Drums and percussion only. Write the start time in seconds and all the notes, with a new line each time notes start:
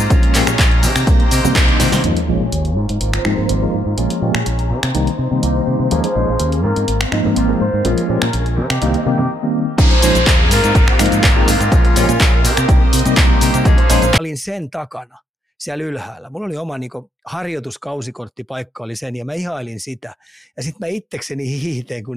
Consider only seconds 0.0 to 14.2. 0.10 kick, closed hi-hat, tambourine, high conga, shaker
0.23 closed hi-hat
0.34 clap, open hi-hat, tambourine, shaker
0.47 finger snap, closed hi-hat, tambourine, shaker
0.59 kick, clap, closed hi-hat, shaker
0.71 closed hi-hat
0.83 open hi-hat, tambourine, high conga, shaker
0.96 finger snap, open hi-hat, tambourine, shaker
1.07 kick, closed hi-hat, tambourine, shaker
1.20 closed hi-hat
1.31 open hi-hat, tambourine, shaker
1.44 tambourine, high conga, shaker
1.55 kick, clap, closed hi-hat, shaker
1.68 closed hi-hat
1.79 snare, open hi-hat, tambourine, low conga, shaker
1.92 snare, open hi-hat, tambourine, shaker
2.04 closed hi-hat
2.17 closed hi-hat
2.52 closed hi-hat
2.65 closed hi-hat
2.89 closed hi-hat
3.01 closed hi-hat
3.13 finger snap, closed hi-hat
3.25 finger snap
3.49 closed hi-hat
3.98 closed hi-hat
4.10 closed hi-hat
4.35 finger snap
4.46 closed hi-hat
4.59 closed hi-hat
4.83 finger snap, closed hi-hat
4.95 closed hi-hat
5.07 closed hi-hat
5.43 closed hi-hat
5.91 closed hi-hat, tambourine, high conga
6.04 closed hi-hat
6.16 tambourine
6.28 tambourine
6.40 closed hi-hat
6.52 closed hi-hat
6.64 tambourine, high conga
6.76 closed hi-hat
6.88 closed hi-hat
7.01 finger snap, closed hi-hat
7.12 finger snap
7.25 tambourine, high conga
7.36 closed hi-hat
7.61 tambourine
7.74 tambourine
7.85 closed hi-hat, tambourine, high conga
7.98 closed hi-hat
8.09 tambourine
8.22 finger snap
8.33 closed hi-hat
8.46 closed hi-hat
8.57 tambourine, high conga
8.70 finger snap, closed hi-hat
8.82 closed hi-hat
8.94 closed hi-hat
9.07 tambourine
9.18 tambourine, high conga
9.78 kick, closed hi-hat, shaker
9.91 closed hi-hat
10.02 open hi-hat, shaker
10.15 closed hi-hat, shaker
10.27 kick, clap, closed hi-hat, shaker
10.51 open hi-hat, shaker
10.64 closed hi-hat, shaker
10.75 kick, closed hi-hat, shaker
10.88 finger snap
10.99 finger snap, open hi-hat, shaker
11.06 closed hi-hat
11.12 closed hi-hat, shaker
11.23 kick, clap, closed hi-hat, shaker
11.48 open hi-hat, shaker
11.61 closed hi-hat, shaker
11.72 kick, closed hi-hat, shaker
11.85 closed hi-hat
11.96 open hi-hat, shaker
12.09 closed hi-hat, shaker
12.20 kick, clap, closed hi-hat, shaker
12.45 open hi-hat, shaker
12.57 finger snap, closed hi-hat, shaker
12.69 kick, closed hi-hat, shaker
12.93 open hi-hat, shaker
12.99 closed hi-hat
13.05 closed hi-hat, shaker
13.17 kick, clap, closed hi-hat, shaker
13.41 open hi-hat, shaker
13.54 closed hi-hat, shaker
13.65 kick, closed hi-hat, shaker
13.78 closed hi-hat
13.90 open hi-hat, shaker
14.02 closed hi-hat, shaker
14.14 kick, clap, closed hi-hat, shaker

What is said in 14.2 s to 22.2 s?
olin sen takana– siellä ylhäällä. Mulla oli oma niin harjoituskausikorttipaikka oli sen ja mä ihailin sitä. Ja sitten mä itsekseni hiihteen, kun